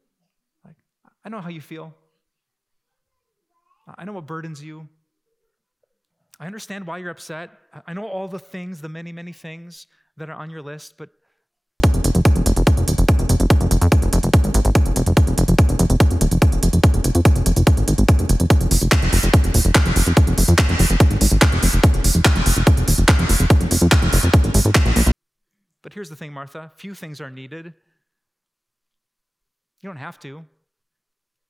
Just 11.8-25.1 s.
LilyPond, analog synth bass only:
\new Staff \with { instrumentName = "Analog synth bass" } { \clef bass \time 4/4 \key f \minor \tempo 4 = 144 r16 f,,16 f,,16 f,,16 r16 f,,16 f,,16 f,,16 r16 f,,16 ees,,16 f,,16 r16 f,,16 f,,16 f,,16 | r16 f,,16 f,,16 f,16 r16 f,,16 f,,16 f,,16 r16 aes,,16 aes,,16 aes,,16 r16 f,,16 f,,16 f,,16 | r16 f,,16 f,,16 f,,16 r16 f,,16 f,,16 f,,16 r16 f,,16 ees,,16 f,,16 r16 f,,16 f,,16 f,,16 | r16 f,,16 f,,16 f,16 r16 f,,16 f,,16 f,,16 r16 aes,,16 aes,,16 aes,,16 r16 f,,16 f,,16 f,,16 |
r16 f,,16 f,,16 f,,16 r16 f,,16 f,,16 f,,16 r16 f,,16 ees,,16 f,,16 r16 f,,16 f,,16 f,,16 | r16 f,,16 f,,16 f,16 r16 f,,16 f,,16 f,,16 r16 aes,,16 aes,,16 aes,,16 r16 f,,16 f,,16 f,,16 | r16 f,,16 f,,16 f,,16 r16 f,,16 f,,16 f,,16 r16 f,,16 ees,,16 f,,16 r16 f,,16 f,,16 f,,16 | r16 f,,16 f,,16 f,16 r16 f,,16 f,,16 f,,16 r16 aes,,16 aes,,16 aes,,16 r16 bes,,16 bes,,16 bes,,16 | }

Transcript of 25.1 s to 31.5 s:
But here's the thing, Martha few things are needed. You don't have to.